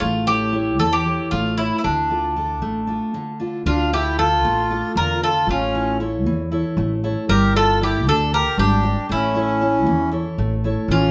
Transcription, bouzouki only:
0.00 F4
0.27 G4
0.79 A4
0.93 G4
1.31 F4
1.57 E4
1.78 E4
1.84 D4
3.66 F4
3.93 G4
4.19 A4
4.97 A#4
5.23 A4
5.50 F4
7.29 A#4
7.56 A4
7.83 G4
8.09 A4
8.34 A#4
8.59 G4
9.12 E4
10.91 F4

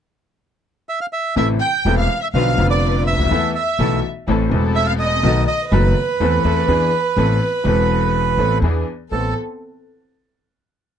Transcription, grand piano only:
1.36 A1 A2 C3 E3 A3 E4
1.85 E1 E2 C3 E3 A3 E4
2.35 B1 B2 D3 F3 B3 F4
2.57 F1 F2 D3 F3 B3 F4
3.13 C#2
3.19 D2
3.25 D#2
3.31 E2 E3 A3 B3 A4
3.79 B1 B2 E3 A3 B3 A4
4.28 A1 A2 E3 A3 C4 A4
4.50 E1 E2 E3 A3 C4
4.54 A4
5.23 B1 B2 D#3 A3 B3 F#4
5.72 F#1 F#2 D#3 A3 B3 F#4
6.20 E2 E3 A3 C4 A4
6.45 E2 E3 A3 C4 A4
6.68 E2 E3 B3 D4 G#4
7.17 A1 A2 E3 B3 C4 A4
7.64 E1 E2 E3 B3 C4
7.68 A4
8.38 A1 A2 E3 B3 C4 A4
8.64 E2 E3 B3 D4 G#4
9.12 A1 B3 C4 A4

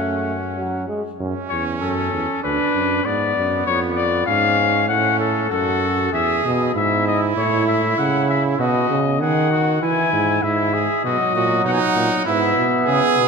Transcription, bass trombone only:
Already playing: F#2
1.20 F#2
1.51 E2
1.82 F#2
2.13 E2
2.44 D2
2.74 F#2
3.05 G#2
3.36 F#2
3.67 F2
4.27 G#2
4.89 A2
5.50 F#2
6.13 E2
6.45 B2
6.75 G#2
7.37 A2
7.98 C#3
8.59 B2
8.90 C#3
9.21 D#3
9.83 E3
10.13 G#2
10.43 G#2
11.04 B2
11.34 A#2
11.65 B2
11.95 A#2
12.27 G#2
12.57 B2
12.88 C#3
13.18 B2

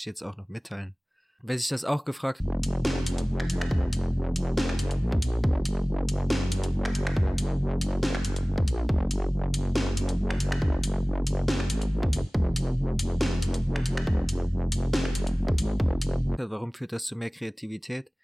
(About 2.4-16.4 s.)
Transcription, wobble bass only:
Already playing: F1
3.71 F1
4.79 F#1
5.01 A#1
5.44 F#1
7.17 F#1
8.68 A#1
8.89 F#1
10.62 F#1
11.70 G#1
12.13 F#1
12.35 F1
14.07 F1
15.58 G#1
15.80 F1

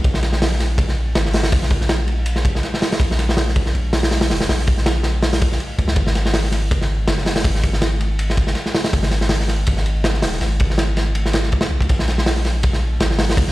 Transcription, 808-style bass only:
0.04 A#1
1.15 G#1
1.52 A#1
3.00 A#1
3.75 A#1
4.30 F1
4.49 A#1
5.79 C#2
5.96 G#1
7.08 F#1
7.44 G#1
8.93 G#1
9.68 G#1
10.23 D#1
10.41 G#1
11.71 B1
11.90 A#1
13.00 G#1
13.37 A#1

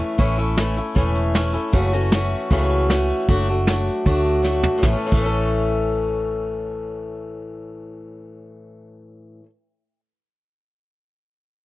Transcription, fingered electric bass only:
0.19 A1
0.96 E1
1.73 F#1
2.51 C#2
3.28 F#1
4.06 D2
4.83 A1
5.12 A1

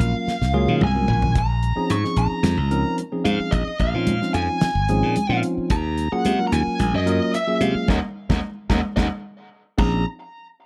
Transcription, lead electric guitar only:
Already playing: F5
0.84 G#5
1.39 A#5
1.91 C#6
2.19 A#5
3.25 F5
3.52 D#5
3.81 F5
4.34 G#5
5.71 A#5
6.13 F#5
6.47 A#5
6.52 G#5
6.96 D#5
7.35 E5
7.62 F5
7.90 D#5 F#5 A#5
8.31 D#5 F#5 A#5
8.70 D#5 F#5 A#5
8.96 D#5 F#5 A#5
9.79 A#5

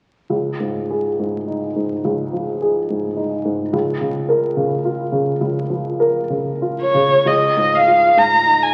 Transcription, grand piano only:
0.30 C#2
0.60 G#2
0.90 G#4
1.19 G#2
1.48 D#4
1.76 G#2
2.04 C#2
2.33 F3
2.62 G#4
2.90 G#2
3.17 D#4
3.45 G#2
3.73 C#2
4.01 C#3
4.29 A#4
4.56 C#3
4.85 F4
5.12 C#3
5.41 C#2
5.70 F3
6.00 A#4
6.30 C#3
6.62 F4
6.94 C#3
7.26 C#2
7.57 G#2
7.87 F4
8.17 G#2
8.46 D#4

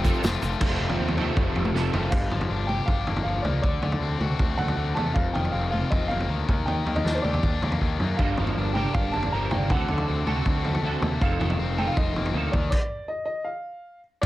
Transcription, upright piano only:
Already playing: G5
2.10 F5
2.67 G5
2.86 F5
3.23 F5
3.42 D5
3.62 D5
4.58 F#5
4.95 A5
5.14 F5
5.33 G5
5.52 F5
5.70 F5
5.90 D#5
6.08 F5
6.66 G5
6.96 D#5
7.15 C5
7.22 D5
8.16 F5
8.74 G5
8.94 F5
9.12 A5
9.32 A#5
9.51 G5
9.71 F#5
11.22 F5
11.78 G5
11.87 F5
11.97 D#5
12.52 D5
12.71 D5
13.08 D#5
13.25 D#5
13.44 F5
14.21 D5

